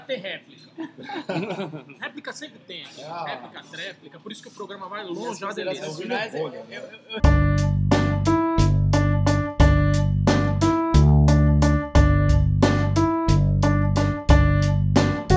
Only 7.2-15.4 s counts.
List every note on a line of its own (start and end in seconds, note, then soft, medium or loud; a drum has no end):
7.24 8.32 G1 medium
7.24 7.61 D4 medium
7.24 kick loud
7.24 closed hi-hat medium
7.58 closed hi-hat soft
7.91 8.09 D4 medium
7.91 snare medium
7.91 closed hi-hat medium
8.25 8.62 E4 medium
8.25 closed hi-hat medium
8.58 9.39 G1 loud
8.58 closed hi-hat medium
8.93 9.11 D4 medium
8.93 closed hi-hat medium
9.26 9.44 D4 medium
9.26 closed hi-hat medium
9.60 10.67 G1 medium
9.60 9.96 D4 medium
9.60 kick medium
9.60 closed hi-hat medium
9.94 closed hi-hat medium
10.27 10.45 D4 medium
10.27 snare loud
10.27 closed hi-hat medium
10.61 10.97 E4 medium
10.61 snare soft
10.61 closed hi-hat medium
10.94 11.75 D2 loud
10.94 closed hi-hat medium
11.28 11.46 D4 medium
11.28 closed hi-hat medium
11.62 11.80 D4 medium
11.62 closed hi-hat medium
11.95 13.02 G1 medium
11.95 12.31 D4 medium
11.95 kick medium
11.95 closed hi-hat medium
12.29 kick medium
12.29 closed hi-hat soft
12.62 12.80 D4 medium
12.62 snare loud
12.62 closed hi-hat medium
12.96 13.32 E4 medium
12.96 closed hi-hat medium
13.28 14.09 G1 medium
13.28 closed hi-hat medium
13.63 13.81 D4 medium
13.63 closed hi-hat medium
13.96 14.15 D4 medium
13.96 snare soft
13.96 closed hi-hat medium
14.29 15.10 G1 medium
14.29 14.66 D4 medium
14.29 kick loud
14.29 closed hi-hat medium
14.62 closed hi-hat soft
14.96 15.15 D4 medium
14.96 snare loud
14.96 closed hi-hat medium
15.30 15.37 G1 medium
15.30 15.37 F#4 medium
15.30 closed hi-hat medium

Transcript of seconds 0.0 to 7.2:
ter réplica. réplica sempre tem. aqui. Ah. Réplica, tréplica. Por isso que o programa vai longe, é uma considerações finais, eu, eu, eu- eu